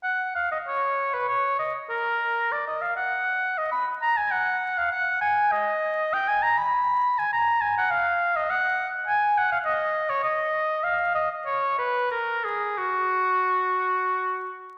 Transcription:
X:1
M:3/4
L:1/16
Q:1/4=99
K:Ebm
V:1 name="Oboe"
g2 f e d3 c d2 e2 | B4 =d e f g4 e | c'2 b a g3 f g2 a2 | e4 =g a b c'4 a |
[K:F#] a2 g f e3 d f3 z | g2 f e d3 c d4 | e2 d2 c2 B2 A2 G2 | F8- F2 z2 |]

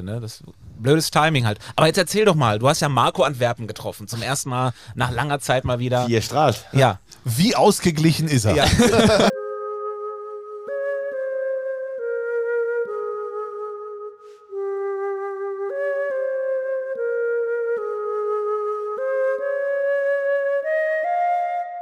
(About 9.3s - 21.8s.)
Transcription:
X:1
M:3/4
L:1/8
Q:1/4=72
K:Ab
V:1 name="Alto flute"
A3 d c2 | B2 A3 z | G3 d c2 | B2 A3 c |
d3 e f z |]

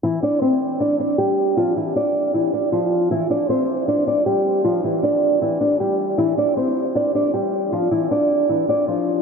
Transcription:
X:1
M:4/4
L:1/8
Q:1/4=156
K:Gdor
V:1 name="Nylon-string guitar"
[E,E] [Dd] [Cc]2 [Dd] [Dd] [G,G]2 | [F,F] [E,E] [Dd]2 [E,E] [Dd] [F,F]2 | [E,E] [Dd] [Cc]2 [Dd] [Dd] [G,G]2 | [F,F] [E,E] [Dd]2 [E,E] [Dd] [G,G]2 |
[E,E] [Dd] [Cc]2 [Dd] [Dd] [G,G]2 | [F,F] [E,E] [Dd]2 [E,E] [Dd] [F,F]2 |]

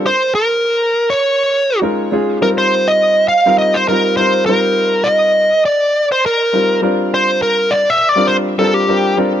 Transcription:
X:1
M:4/4
L:1/16
Q:"Swing 16ths" 1/4=102
K:Cdor
V:1 name="Lead electric guitar"
c2 B4- B _d4- d z4 | B c2 e3 f2 e c B2 c2 B2- | B2 e4 d3 c B4 z2 | c2 B2 (3d2 =e2 d2 c2 A G3 z2 |]
V:2 name="Grand piano"
z12 [_A,_DEFB]2 [A,DEF_A]2 | [G,CEFB]6 z [G,CEFB]2 z [G,CEFB]2 [G,CEFB]2 [G,CEFc]2- | [G,CEFc]4- [G,CEFc] z6 z [G,CEFB]2 [G,CDFB]2- | [G,CDFB]4- [G,CDFB] z2 [G,CDFB]2 z [G,CDFB]2 [G,CDFB]2 [G,CDFB]2 |]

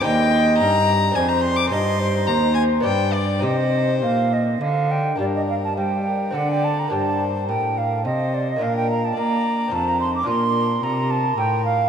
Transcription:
X:1
M:3/4
L:1/16
Q:1/4=107
K:Cm
V:1 name="Flute"
e8 c4 | e2 c6 d4 | e4 f2 e2 f2 g2 | [K:Gm] d e f a g4 ^f g a b |
a4 g2 f2 e2 d e | f g b a b4 a b c' d' | c'4 b2 a2 g2 f2 |]
V:2 name="Violin"
g4 b4 a b c' d' | c'4 b2 a2 g2 d2 | c8 z4 | [K:Gm] B4 c2 B2 d4 |
c4 B4 c4 | B4 d4 c4 | B12 |]
V:3 name="Lute"
[CEc]8 [CDA]4 | [CEG]8 [=B,DG]4 | [CEG]12 | [K:Gm] [B,DG]8 [CDA]4 |
[B,DG]12 | [B,DF]8 [CEF]4 | [B,DF]12 |]
V:4 name="Lute" clef=bass
E,,4 G,,4 F,,4 | G,,4 E,,4 G,,4 | C,4 B,,4 D,4 | [K:Gm] G,,4 G,4 D,4 |
G,,4 A,,4 C,4 | B,,4 B,4 F,,4 | B,,4 C,4 A,,4 |]
V:5 name="Cello" clef=bass
E,,4 G,,4 F,,4 | G,,4 E,,4 G,,4 | C,4 B,,4 D,4 | [K:Gm] G,,4 G,4 D,4 |
G,,4 A,,4 C,4 | B,,4 B,4 F,,4 | B,,4 C,4 A,,4 |]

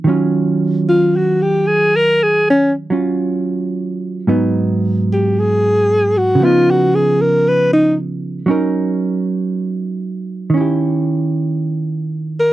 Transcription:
X:1
M:4/4
L:1/16
Q:"Swing" 1/4=58
K:D#m
V:1 name="Alto saxophone"
z3 E F =G ^G A G C z6 | z3 =G ^G3 F E F G A B D z2 | z12 z3 A |]
V:2 name="Hollow-body jazz guitar"
[D,F,CE]8- [D,F,CE]2 [F,CE]6 | [G,,F,B,D]8 [C,E,B,D]8 | [F,CDA]8 [D,C=E=G]8 |]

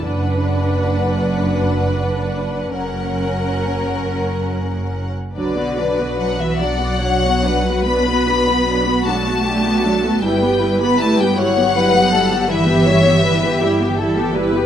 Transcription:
X:1
M:12/8
L:1/16
Q:3/8=49
K:Bm
V:1 name="Violin section"
f12 f8- f3 z | d4 f e f6 b6 a6 | g3 b a g f6 e8- e2 z2 |]
V:2 name="Violin section"
B12 ^A8- A3 z | B6 d2 c2 B8 F2 G2 A2 | B6 c2 B2 A2 B2 c2 B2 G2 A2 B2 |]
V:3 name="Viola section"
D12 C8- C3 z | [F,D] [B,F] [F,D] [B,F] [F,D] [B,F] [F,D] [B,F] [F,D] [B,F] [F,D] [B,F] [F,D] [B,F] [F,D] [B,F] [F,D] [B,F] [F,D] [B,F] [F,D] [B,F] [F,D] [B,F] | [G,E] [B,G] [G,E] [B,G] [G,E] [B,G] [G,E] [B,G] [G,E] [B,G] [G,E] [B,G] [G,E] [B,G] [G,E] [B,G] [G,E] [B,G] [G,E] [B,G] [G,E] [B,G] [G,E] [B,G] |]
V:4 name="Cello section" clef=bass
F,,12 F,,8- F,,3 z | D,4 F, E, F,6 B,6 A,6 | G,3 B, A, G, F,6 E,8- E,2 z2 |]
V:5 name="Double bass section" clef=bass
F,,,12 F,,,8- F,,,3 z | B,,,24 | G,,,24 |]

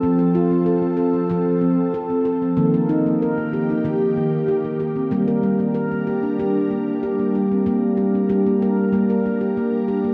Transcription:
X:1
M:4/4
L:1/16
Q:1/4=94
K:Gm
V:1 name="Ambient pad"
[F,CA]16 | [E,B,G]16 | [G,DB]16 | [G,DB]16 |]
V:2 name="Handpan"
C A2 C A C A C A2 C2 A C A C | B, B2 B, B B, G E G2 B,2 G B, G C | B, B2 B, B B, G D G2 B,2 G B, G C | B,2 G D G B, B2 B, B B, G B,2 G B, |]
V:3 name="Handpan" clef=bass
F,2 F6 F,2 z6 | E,2 E6 E,2 z6 | G,2 G,6 G,2 z6 | G,4 G,4 G,8 |]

